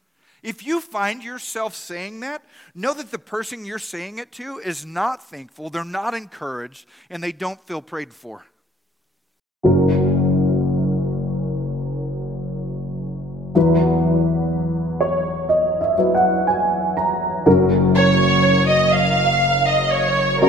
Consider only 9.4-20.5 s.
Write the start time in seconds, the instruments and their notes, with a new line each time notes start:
9.63 grand piano F#1 F#2 F#3 C#4 A#4
13.55 grand piano E2 F#3 E4 B4
15.01 grand piano C#5
15.49 grand piano D#5
15.81 grand piano E5
15.97 grand piano F#3 E4 B4
16.15 grand piano F#5
16.47 grand piano G#5
16.97 grand piano A#5
17.46 grand piano F#1 F#2 F#3 C#4 A#4
17.96 violin section C#5
18.70 violin section D#5
18.94 violin section F5
19.68 violin section D#5
19.92 violin section C#5
20.41 grand piano F#3 C#4 C#5, violin section A#4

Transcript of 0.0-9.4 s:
If you find yourself saying that, know that the person you're saying it to is not thankful, they're not encouraged, and they don't feel prayed for.